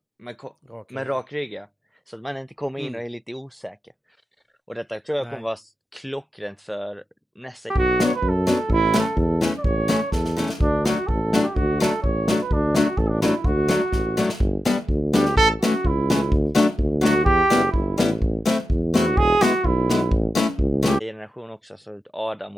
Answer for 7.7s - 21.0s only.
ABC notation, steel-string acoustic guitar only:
X:1
M:2/4
L:1/8
Q:"Swing" 1/4=126
K:D
V:1 name="Steel-string acoustic guitar"
z [F,B,D] z [F,B,D] | z [E,A,C] z [E,A,C] | z [E,A,C] z [E,A,C] | z [F,A,D] z [F,A,D] |
z [F,A,D] z [F,A,D] | z [F,A,D] z [F,A,D] | z [F,A,D] z [F,A,D] | [K:G] z [G,B,D] z [G,B,D] |
z [E,A,^C] z [E,A,C] | z [F,A,D] z [F,A,D] | z [G,B,E] z [G,B,E] | z [A,CE] z [A,CE] |
z [^G,B,E] z [G,B,E] | z [A,^CE] z [A,CE] |]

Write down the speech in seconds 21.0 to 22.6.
generation också, så Adam